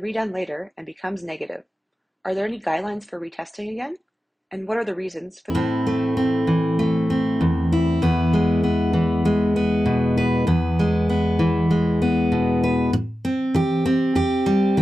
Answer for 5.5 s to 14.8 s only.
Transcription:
5.50 6.47 E3 medium
5.50 7.72 E4 soft
5.55 7.40 A2 medium
5.55 6.16 C4 medium
5.87 6.78 A3 soft
6.17 7.09 C4 soft
6.47 8.93 E3 soft
6.79 7.98 A3 medium
7.10 7.98 C4 soft
7.41 8.01 E2 medium
7.72 10.17 E4 soft
8.02 10.46 E2 medium
8.02 8.63 B3 medium
8.33 9.25 G#3 soft
8.64 9.55 B3 soft
8.93 11.39 E3 medium
9.25 10.44 G#3 medium
9.56 10.46 B3 medium
9.86 10.44 B2 medium
10.17 10.44 B4 medium
10.47 12.93 E2 medium
10.47 11.08 B3 medium
10.79 11.69 G#3 medium
11.09 12.00 B3 soft
11.39 12.89 E3 soft
11.71 12.90 G#3 medium
12.02 12.94 B3 medium
12.32 12.90 B2 soft
12.63 12.90 B4 medium
12.93 13.49 A2 medium
13.25 13.85 C4 medium
13.54 14.10 E3 medium
13.54 14.15 G4 medium
13.86 14.77 C4 medium
14.15 14.71 E2 medium
14.15 14.82 G4 medium
14.46 14.82 G3 medium
14.77 14.82 E3 medium
14.77 14.82 C4 medium

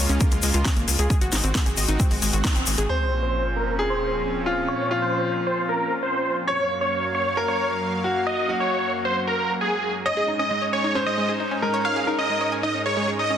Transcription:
0.00 1.08 C#3 medium
0.00 2.85 G#3 medium
0.00 1.08 A#3 medium
0.00 1.08 F4 medium
0.09 0.18 C#2 medium
0.09 0.17 C#4 loud
0.09 closed hi-hat medium
0.09 shaker soft
0.20 0.28 A#3 medium
0.20 kick loud
0.20 closed hi-hat medium
0.20 shaker medium
0.32 0.41 C#2 medium
0.32 0.39 G#3 medium
0.32 closed hi-hat medium
0.32 shaker soft
0.42 0.52 C#2 loud
0.42 0.47 G#3 loud
0.42 open hi-hat loud
0.42 shaker medium
0.54 0.63 C#2 loud
0.54 0.59 F4 medium
0.54 closed hi-hat medium
0.54 shaker soft
0.65 0.73 C#4 medium
0.65 kick loud
0.65 snare loud
0.65 closed hi-hat medium
0.65 shaker soft
0.77 0.86 G#1 medium
0.77 0.84 A#3 medium
0.77 closed hi-hat medium
0.77 shaker soft
0.88 0.97 C#2 loud
0.88 0.92 G#3 medium
0.88 open hi-hat loud
0.88 shaker medium
0.99 1.08 C#2 medium
0.99 1.06 G#4 loud
0.99 closed hi-hat medium
0.99 shaker soft
1.10 2.88 C4 medium
1.10 2.88 F#4 medium
1.10 1.17 G#4 loud
1.10 kick loud
1.10 closed hi-hat medium
1.10 shaker soft
1.21 1.30 G#1 medium
1.21 1.26 F#4 loud
1.21 closed hi-hat medium
1.21 shaker soft
1.32 1.41 G#1 loud
1.32 1.43 D#4 medium
1.32 snare medium
1.32 open hi-hat loud
1.32 shaker medium
1.44 1.53 G#1 medium
1.44 1.48 C4 medium
1.44 closed hi-hat medium
1.44 shaker soft
1.55 1.62 G#3 medium
1.55 kick loud
1.55 snare loud
1.55 closed hi-hat medium
1.55 shaker soft
1.66 1.75 G#1 medium
1.66 1.73 G#4 medium
1.66 closed hi-hat medium
1.66 shaker soft
1.77 1.86 G#1 loud
1.77 1.82 D#5 medium
1.77 open hi-hat loud
1.77 shaker medium
1.88 1.97 G#1 medium
1.88 1.96 D#4 loud
1.88 closed hi-hat medium
1.88 shaker soft
2.00 2.07 C4 medium
2.00 kick loud
2.00 closed hi-hat medium
2.00 shaker medium
2.11 2.20 G#1 medium
2.11 2.18 G#3 medium
2.11 open hi-hat medium
2.11 shaker soft
2.22 2.31 G#1 loud
2.22 2.26 G#3 loud
2.22 open hi-hat loud
2.22 shaker medium
2.33 2.42 G#1 medium
2.33 2.38 F#4 medium
2.33 closed hi-hat medium
2.33 shaker soft
2.44 2.52 D#4 medium
2.44 kick loud
2.44 snare loud
2.44 closed hi-hat medium
2.44 shaker soft
2.56 2.65 G#1 medium
2.56 2.63 C4 medium
2.56 closed hi-hat medium
2.56 shaker soft
2.66 2.76 G#1 loud
2.66 2.71 G#3 medium
2.66 open hi-hat loud
2.66 shaker medium
2.77 2.87 G#1 medium
2.77 2.85 G#4 loud
2.77 closed hi-hat medium
2.77 shaker soft
2.89 6.44 A#2 medium
2.89 6.44 F3 medium
2.89 6.44 C4 medium
2.89 6.44 C#4 medium
2.89 3.13 C5 loud
2.89 3.70 C5 medium
2.89 sub drop medium
3.23 3.47 C5 medium
3.56 3.80 A#4 medium
3.79 4.37 G#4 medium
3.90 4.14 C5 medium
4.46 4.89 F4 medium
4.68 4.92 C#5 medium
4.91 6.39 F4 medium
5.02 5.34 C5 loud
5.47 5.63 C5 medium
5.69 5.93 A#4 medium
6.03 6.35 C5 medium
6.47 10.02 F#2 medium
6.47 10.02 F#3 medium
6.47 10.02 A#3 medium
6.47 6.71 C#5 loud
6.47 7.28 C#5 medium
6.47 10.02 F5 medium
6.81 7.05 C#5 medium
7.15 7.39 C#5 medium
7.37 7.95 A#4 medium
7.48 7.72 C#5 medium
8.04 8.47 F#4 medium
8.27 8.51 D#5 loud
8.49 9.97 F#4 medium
8.60 8.92 C#5 medium
9.05 9.21 C5 medium
9.27 9.51 A#4 medium
9.61 9.93 G#4 medium
10.06 13.38 G#2 medium
10.06 13.38 G#3 medium
10.06 13.38 C#4 medium
10.06 13.38 D#4 medium
10.06 10.13 C#5 loud
10.06 10.30 D#5 loud
10.06 10.86 D#5 medium
10.17 10.21 G#4 loud
10.28 10.39 D#4 medium
10.39 10.44 C#4 medium
10.39 10.63 D#5 medium
10.51 10.58 G#3 medium
10.62 10.69 C#5 medium
10.73 10.97 C#5 medium
10.73 10.77 G#5 medium
10.84 10.91 D#4 medium
10.95 11.02 C#4 medium
10.95 11.53 C5 medium
11.06 11.14 G#3 medium
11.06 11.30 D#5 medium
11.18 11.22 G#3 medium
11.29 11.33 G#4 medium
11.40 11.47 D#4 medium
11.51 11.58 C#4 medium
11.62 11.67 G#3 medium
11.62 12.05 A#4 medium
11.74 11.81 C#5 loud
11.85 11.92 C#5 medium
11.85 12.09 F5 loud
11.96 12.00 G#4 loud
12.07 12.18 D#4 medium
12.07 13.38 A#4 medium
12.18 12.23 C#4 medium
12.18 12.50 D#5 medium
12.30 12.37 G#3 medium
12.41 12.48 C#5 medium
12.52 12.56 G#5 medium
12.63 12.70 D#4 medium
12.63 12.79 D#5 medium
12.74 12.82 C#4 medium
12.86 12.93 G#3 medium
12.86 13.10 C#5 medium
12.97 13.01 G#3 loud
13.08 13.12 G#4 medium
13.19 13.26 D#4 medium
13.19 13.38 D#5 loud
13.30 13.38 C#4 medium

